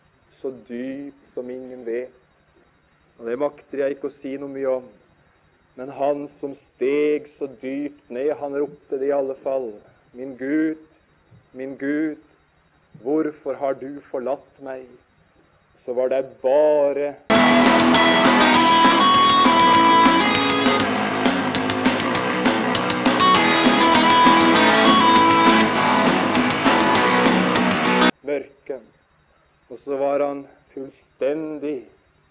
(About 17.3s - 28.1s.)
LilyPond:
<<
  \new Staff \with { instrumentName = "Lead electric guitar" } { \time 4/4 \key e \major \tempo 4 = 200 e''2 e''4 r8 dis'8 | e'4. fis'4. e'4 | e'4. gis'2 r8 | r1 |
r2. r8 fis'8 | gis'4. e'8 e'2 | dis'8 cis'8 fis'8 e'2 r8 | r1 |
r2. r8 dis'8 | }
  \new Staff \with { instrumentName = "Distorted electric guitar" } { \clef bass \time 4/4 \key e \major <e gis b e'>2.~ <e gis b e'>8 <e gis b e'>8 | r1 | r1 | r1 |
r1 | <e gis b e'>2~ <e gis b e'>8 <e gis b e'>8 <e gis b e'>4 | <a, e a cis' e'>2~ <a, e a cis' e'>8 <a, e a cis' e'>8 <a, e a cis' e'>8 <gis, e gis b e'>8~ | <gis, e gis b e'>2 <gis, e gis b e'>8 <gis, e gis b e'>4 r8 |
<b, dis fis b dis'>2~ <b, dis fis b dis'>8 <b, dis fis b dis'>8 <b, dis fis b dis'>4 | }
  \new Staff \with { instrumentName = "Distorted electric guitar" } { \clef bass \time 4/4 \key e \major <e, b, e>4 <e, b, e>4 <e, b, e>4 <e, b, e>4 | r1 | r1 | r1 |
r1 | <e, b, e>4 <e, b,>8 r8 <e, b,>8 r8 <e, b, e>4 | <a, e a>4 <a, e>8 r8 <a, e>8 r8 <a, e a>8 r8 | <e, b, e>4 <e, b,>8 r8 <e, b,>8 r8 <e, b, e>4 |
<b, fis b>4 <b, fis>8 r8 <b, fis>8 r8 <b, fis b>4 | }
  \new Staff \with { instrumentName = "Overdriven electric guitar" } { \clef bass \time 4/4 \key e \major <e, b, e>4 <e, b, e>4 <e, b, e>4 <e, b, e>4 | r1 | r1 | r1 |
r1 | <e, b, e>4 <e, b,>8 r8 <e, b,>8 r8 <e, b, e>4 | <a, e a>4 <a, e>8 r8 <a, e>8 r8 <a, e a>8 r8 | <e, b, e>4 <e, b,>8 r8 <e, b,>8 r8 <e, b, e>4 |
<b, fis b>4 <b, fis>8 r8 <b, fis>8 r8 <b, fis b>4 | }
  \new Staff \with { instrumentName = "Picked electric bass" } { \clef bass \time 4/4 \key e \major e,,8 e,,8 e,,8 e,,8 e,,8 b,,8 e,,8 e,,8 | e,,8 e,,8 cis,8 e,,8 e,,4 e,,8 b,,8 | a,,8 a,,8 fis,8 a,,8 a,,4 a,,8 gis,,8 | gis,,8 gis,,8 fis,8 gis,,8 gis,,4 gis,,8 ais,,8 |
b,,8 b,,8 a,8 b,,8 b,,4 b,,8 b,,8 | e,,8 e,,8 cis,8 e,,8 e,,4 e,,8 b,,8 | a,,8 a,,8 fis,8 a,,8 a,,4 g,,8 gis,,8 | gis,,8 gis,,8 fis,8 gis,,8 gis,,4 gis,,8 gis,,8 |
b,,8 b,,8 a,8 b,,8 dis,4 r4 | }
  \new DrumStaff \with { instrumentName = "Drums" } \drummode { \time 4/4 <hho bd>4 <hho sn>8 bd8 <hho bd>4 <hho sn>8 sn8 | <cymc bd>4 <cymc sn>4 <cymc bd>8 bd8 <cymc sn>8 bd8 | <cymc bd>4 <cymc sn>4 <cymc bd>8 bd8 <cymc sn>8 <cymc bd>8 | cymc4 <cymc sn>4 <cymc bd>8 bd8 <cymc sn>8 bd8 |
<cymc bd>4 <cymc sn>4 <cymc bd>8 bd8 <cymc sn>8 bd8 | <cymc bd>4 <cymc sn>4 <cymc bd>8 bd8 <cymc sn>8 bd8 | <cymc bd>4 <cymc sn>4 <cymc bd>8 bd8 <cymc sn>8 bd8 | cymc4 <cymc sn>4 <cymc bd>8 bd8 <cymc sn>8 bd8 |
<cymc bd>4 <cymc sn>4 <cymc bd>8 bd8 r4 | }
>>